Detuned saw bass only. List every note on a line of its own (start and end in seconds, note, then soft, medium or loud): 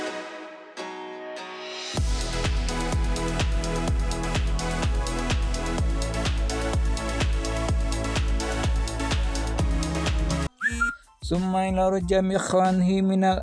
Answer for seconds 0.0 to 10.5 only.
1.97 2.31 E1 loud
2.33 2.66 E1 loud
2.69 2.90 E1 loud
2.92 3.14 E1 medium
3.16 3.50 E1 medium
3.52 3.85 E1 loud
3.88 4.21 E1 loud
4.23 4.57 E1 loud
4.59 4.81 E1 loud
4.83 5.04 E1 medium
5.07 5.40 E1 loud
5.42 5.76 E1 loud
5.78 6.11 A1 medium
6.14 6.47 A1 loud
6.50 6.71 A1 loud
6.73 6.95 A1 medium
6.97 7.30 A1 medium
7.33 7.66 A1 loud
7.69 8.02 A1 medium
8.04 8.38 A1 medium
8.40 8.61 A1 loud
8.64 8.97 A1 medium
8.99 9.21 A1 loud
9.23 9.57 A1 loud
9.59 9.92 C#2 loud
9.95 10.28 C#2 loud
10.31 10.47 C#2 loud